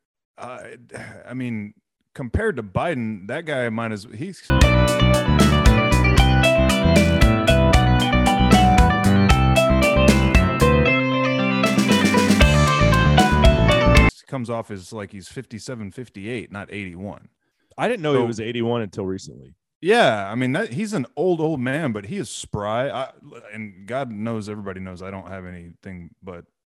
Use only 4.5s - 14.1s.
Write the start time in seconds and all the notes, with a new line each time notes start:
Already playing: C3 G4 B4 C5
4.61 B1 B2 F#3 D4 F#4 A4 D5, kick, closed hi-hat
4.74 B4
4.88 F#4, closed hi-hat
5.00 B1 D5
5.13 F#3 A4, closed hi-hat
5.26 D2 B4
5.39 F#4 E5, snare, closed hi-hat
5.52 D5
5.66 A2 B2 D4 B4, kick, closed hi-hat
5.78 D5
5.91 B1 B4, closed hi-hat
6.04 G4
6.17 C2 C3 B4 G5, kick, closed hi-hat
6.43 E4 E5, closed hi-hat
6.56 C2 C5
6.69 G3 B4 D5, closed hi-hat
6.83 E2 C5
6.95 E4 B4 D5, snare, closed hi-hat
7.21 G2 A2 B3 E5, kick, closed hi-hat
7.48 C2 B4 E5, closed hi-hat
7.73 B1 B2 D5 F#5, kick, closed hi-hat
7.87 B4
8.00 F#4 G5, closed hi-hat
8.13 B1 D5
8.26 G3 B4 G5, closed hi-hat
8.38 B1 B4
8.51 G2 E5 F#5, snare, closed hi-hat
8.65 D5
8.78 E2 A2 B4, kick, closed hi-hat
8.90 D5
9.04 G2 B2 B4, closed hi-hat
9.16 G4
9.29 C2 C3 A4 G5, kick, closed hi-hat
9.56 E4 E5, closed hi-hat
9.70 C2 C5
9.82 A3 G4 D5, closed hi-hat
9.96 C2 C5
10.08 E4 B4 C5, snare, closed hi-hat
10.35 F#2 C3 C4 E5, kick, closed hi-hat
10.60 D2 B4 C5, closed hi-hat
10.86 C3 C5 E5
11.00 C5
11.14 D4
11.24 E4 D5
11.39 G3 G4
11.51 B4
11.64 D4 E5, snare
11.76 E4 D5, snare
11.89 G2 C4 B4, snare
12.01 D5, snare
12.14 B4, snare
12.28 G4, snare
12.41 D2 D3 A4 C5 D5, kick, crash
12.54 D5
12.66 F#4 C5, ride
12.80 A1 D5
12.92 F#3 C5, ride
13.05 D2
13.17 D3 B4 F#5, snare, ride
13.32 D2
13.44 C3 A4 E5, kick, ride
13.59 A1
13.68 B2 F#4 D5, ride
13.81 A4
13.86 A#1
13.95 A1 A2 A3 A4 C5, kick, ride
13.99 C4 E4 G4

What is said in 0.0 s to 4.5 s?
Uh, I mean, compared to Biden, that guy mine is he